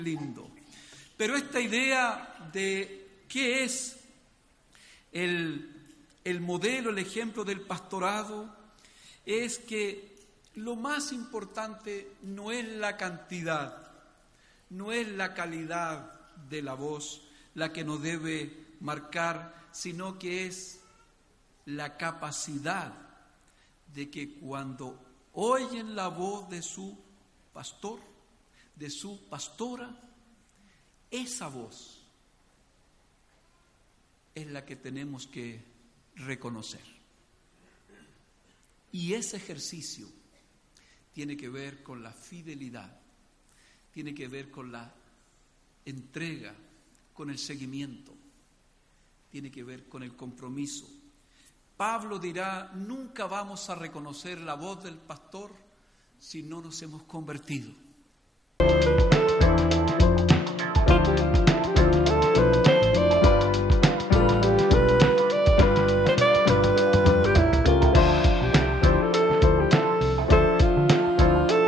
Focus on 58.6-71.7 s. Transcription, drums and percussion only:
58.69 closed hi-hat
58.82 closed hi-hat
58.98 kick, closed hi-hat
59.12 snare, closed hi-hat
59.29 closed hi-hat
59.41 kick, closed hi-hat
59.58 snare, closed hi-hat
59.71 closed hi-hat
59.88 snare, closed hi-hat
60.00 kick, closed hi-hat
60.18 closed hi-hat
60.29 snare, closed hi-hat
60.47 closed hi-hat
60.59 closed hi-hat
60.75 kick, closed hi-hat
60.88 kick, closed hi-hat
61.05 closed hi-hat
61.17 closed hi-hat
61.34 kick, closed hi-hat
61.47 snare, closed hi-hat
61.64 closed hi-hat
61.76 kick, closed hi-hat
61.93 snare, closed hi-hat
62.06 closed hi-hat
62.22 snare, closed hi-hat
62.35 closed hi-hat
62.53 closed hi-hat
62.64 snare, closed hi-hat
62.83 closed hi-hat
62.94 closed hi-hat
63.11 closed hi-hat
63.24 kick, closed hi-hat
63.41 closed hi-hat
63.54 closed hi-hat
63.70 kick, closed hi-hat
63.83 snare, closed hi-hat
64.00 closed hi-hat
64.12 kick, closed hi-hat
64.29 snare, closed hi-hat
64.43 closed hi-hat
64.59 snare, closed hi-hat
64.71 kick, closed hi-hat
64.89 closed hi-hat
65.00 snare, closed hi-hat
65.18 closed hi-hat
65.30 closed hi-hat
65.46 kick, closed hi-hat
65.59 kick, snare, closed hi-hat
65.76 snare, closed hi-hat
65.88 closed hi-hat
66.06 snare, closed hi-hat
66.18 closed hi-hat, high tom
66.35 closed hi-hat
66.47 closed hi-hat, high tom
66.64 closed hi-hat, mid tom
66.78 closed hi-hat
66.93 closed hi-hat, mid tom
67.06 closed hi-hat, mid tom
67.24 closed hi-hat
67.35 closed hi-hat, mid tom
67.53 closed hi-hat, floor tom
67.66 closed hi-hat, floor tom
67.82 closed hi-hat, floor tom
67.95 kick, closed hi-hat, crash
68.24 kick, closed hi-hat
68.54 snare, closed hi-hat
68.83 kick, closed hi-hat
69.14 closed hi-hat
69.31 snare
69.42 kick, closed hi-hat
69.71 snare, closed hi-hat
70.01 open hi-hat
70.30 kick, closed hi-hat
70.59 kick, closed hi-hat
70.89 snare, closed hi-hat
71.19 kick, closed hi-hat
71.49 closed hi-hat

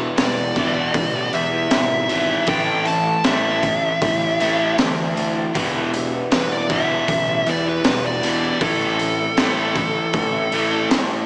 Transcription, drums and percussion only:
0.18 snare, open hi-hat
0.56 kick, open hi-hat
0.94 kick, open hi-hat
1.33 open hi-hat
1.71 snare, open hi-hat
2.09 open hi-hat
2.47 kick, open hi-hat
2.85 open hi-hat
3.24 snare, open hi-hat
3.63 kick, open hi-hat
4.02 kick, open hi-hat
4.40 open hi-hat
4.78 snare, open hi-hat
5.17 open hi-hat
5.55 kick, open hi-hat
5.94 open hi-hat
6.32 snare, open hi-hat
6.69 kick, open hi-hat
7.08 kick, open hi-hat
7.46 open hi-hat
7.84 snare, open hi-hat
8.23 open hi-hat
8.61 kick, open hi-hat
8.99 open hi-hat
9.37 snare, open hi-hat
9.76 kick, open hi-hat
10.13 kick, open hi-hat
10.52 open hi-hat
10.91 snare, open hi-hat

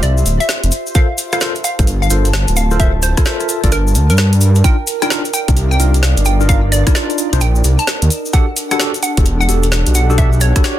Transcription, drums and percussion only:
0.03 closed hi-hat, cabasa
0.18 cabasa
0.26 open hi-hat, cabasa
0.41 closed hi-hat, cabasa
0.49 snare, cabasa
0.64 closed hi-hat, cabasa
0.72 open hi-hat, cabasa
0.87 cabasa
0.95 kick, closed hi-hat, cabasa
1.18 open hi-hat, cabasa
1.32 cross-stick, closed hi-hat, cabasa
1.41 snare, cabasa
1.55 closed hi-hat, cabasa
1.64 open hi-hat, cabasa
1.79 kick, closed hi-hat, cabasa
1.87 closed hi-hat, cabasa
2.03 cabasa
2.10 open hi-hat, cabasa
2.25 closed hi-hat, cabasa
2.33 snare, cabasa
2.48 closed hi-hat, cabasa
2.56 open hi-hat, cabasa
2.71 cabasa
2.80 kick, closed hi-hat, cabasa
3.02 open hi-hat, cabasa
3.17 kick, cross-stick, closed hi-hat, cabasa
3.25 snare, cabasa
3.40 cross-stick, closed hi-hat, cabasa
3.49 open hi-hat, cabasa
3.64 kick, closed hi-hat, cabasa
3.72 closed hi-hat, cabasa
3.87 cabasa
3.95 open hi-hat, cabasa
4.10 closed hi-hat, cabasa
4.17 snare, cabasa
4.33 closed hi-hat, cabasa
4.41 open hi-hat, cabasa
4.55 closed hi-hat, cabasa
4.64 kick, closed hi-hat, cabasa
4.87 open hi-hat, cabasa
5.02 cross-stick, closed hi-hat, cabasa
5.10 snare, cabasa
5.25 closed hi-hat, cabasa
5.34 open hi-hat, cabasa
5.48 kick, closed hi-hat, cabasa
5.57 closed hi-hat, cabasa
5.72 cabasa
5.80 open hi-hat, cabasa
5.94 closed hi-hat, cabasa
6.03 snare, cabasa
6.17 closed hi-hat, cabasa
6.25 open hi-hat, cabasa
6.41 cabasa
6.49 kick, closed hi-hat, cabasa
6.72 open hi-hat, cabasa
6.87 kick, cross-stick, closed hi-hat, cabasa
6.95 snare, cabasa
7.10 closed hi-hat, cabasa
7.18 open hi-hat, cabasa
7.33 closed hi-hat, cabasa
7.41 closed hi-hat, cabasa
7.55 cabasa
7.64 open hi-hat, cabasa
7.79 closed hi-hat, cabasa
7.87 snare, cabasa
8.02 closed hi-hat, cabasa
8.10 open hi-hat, cabasa
8.25 cabasa
8.33 kick, closed hi-hat, cabasa
8.57 open hi-hat, cabasa
8.71 cross-stick, closed hi-hat, cabasa
8.80 snare, cabasa
8.94 closed hi-hat, cabasa
9.03 open hi-hat, cabasa
9.17 kick, closed hi-hat, cabasa
9.26 closed hi-hat, cabasa
9.41 cabasa
9.49 open hi-hat, cabasa
9.63 closed hi-hat, cabasa
9.72 snare, cabasa
9.86 closed hi-hat, cabasa
9.95 open hi-hat, cabasa
10.10 cabasa
10.18 kick, closed hi-hat, cabasa
10.33 cabasa
10.41 open hi-hat, cabasa
10.56 kick, cross-stick, closed hi-hat, cabasa
10.64 snare, cabasa

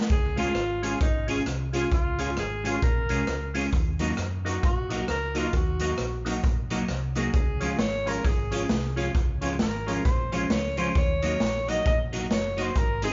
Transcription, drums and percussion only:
0.01 snare
0.10 kick, closed hi-hat
0.37 closed hi-hat
0.55 cross-stick, closed hi-hat
0.83 closed hi-hat
1.01 kick, closed hi-hat
1.28 closed hi-hat
1.46 cross-stick, closed hi-hat
1.73 closed hi-hat
1.91 kick, closed hi-hat
2.19 closed hi-hat
2.37 cross-stick, closed hi-hat
2.65 closed hi-hat
2.82 kick, closed hi-hat
3.09 closed hi-hat
3.27 cross-stick, closed hi-hat
3.55 closed hi-hat
3.72 kick, closed hi-hat
3.99 closed hi-hat
4.17 cross-stick, closed hi-hat
4.46 closed hi-hat
4.63 kick, closed hi-hat
4.90 closed hi-hat
5.08 cross-stick, closed hi-hat
5.35 closed hi-hat
5.53 kick, closed hi-hat
5.80 closed hi-hat
5.98 cross-stick, closed hi-hat
6.26 closed hi-hat
6.44 kick, closed hi-hat
6.70 closed hi-hat
6.88 cross-stick, closed hi-hat
7.15 closed hi-hat
7.34 kick, closed hi-hat
7.61 closed hi-hat
7.79 snare, closed hi-hat
8.07 closed hi-hat
8.25 kick, closed hi-hat
8.52 closed hi-hat
8.69 snare, closed hi-hat
8.97 closed hi-hat
9.15 kick, closed hi-hat
9.42 closed hi-hat
9.59 snare, closed hi-hat
9.88 closed hi-hat
10.05 kick, closed hi-hat
10.32 closed hi-hat
10.50 snare, closed hi-hat
10.77 closed hi-hat
10.95 kick, closed hi-hat
11.22 closed hi-hat
11.40 snare, closed hi-hat
11.69 closed hi-hat
11.86 kick, closed hi-hat
12.13 closed hi-hat
12.31 snare, closed hi-hat
12.58 closed hi-hat
12.75 kick, closed hi-hat
13.02 closed hi-hat

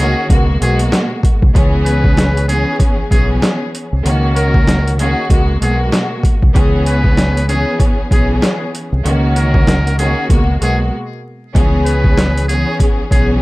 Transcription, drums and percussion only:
0.30 kick, closed hi-hat
0.62 closed hi-hat
0.79 closed hi-hat
0.92 snare, closed hi-hat
1.23 kick, closed hi-hat
1.42 kick
1.55 kick, closed hi-hat
1.86 closed hi-hat
2.04 kick
2.17 snare, closed hi-hat
2.37 closed hi-hat
2.49 closed hi-hat
2.80 kick, closed hi-hat
3.11 kick, closed hi-hat
3.42 snare, closed hi-hat
3.75 closed hi-hat
4.06 closed hi-hat
4.36 closed hi-hat
4.54 kick
4.67 snare, closed hi-hat
4.88 closed hi-hat
4.99 closed hi-hat
5.30 kick, closed hi-hat
5.62 closed hi-hat
5.92 snare, closed hi-hat
6.24 kick, closed hi-hat
6.42 kick
6.55 kick, closed hi-hat
6.86 closed hi-hat
7.04 kick
7.17 snare, closed hi-hat
7.37 closed hi-hat
7.49 closed hi-hat
7.80 kick, closed hi-hat
8.11 kick, closed hi-hat
8.42 snare, closed hi-hat
8.75 closed hi-hat
9.06 closed hi-hat
9.36 closed hi-hat
9.54 kick
9.67 snare, closed hi-hat
9.87 closed hi-hat
9.99 closed hi-hat
10.30 kick, closed hi-hat
10.62 closed hi-hat
11.55 kick, closed hi-hat
11.86 closed hi-hat
12.04 kick
12.18 snare, closed hi-hat
12.37 closed hi-hat
12.49 closed hi-hat
12.80 kick, closed hi-hat
13.11 kick, closed hi-hat

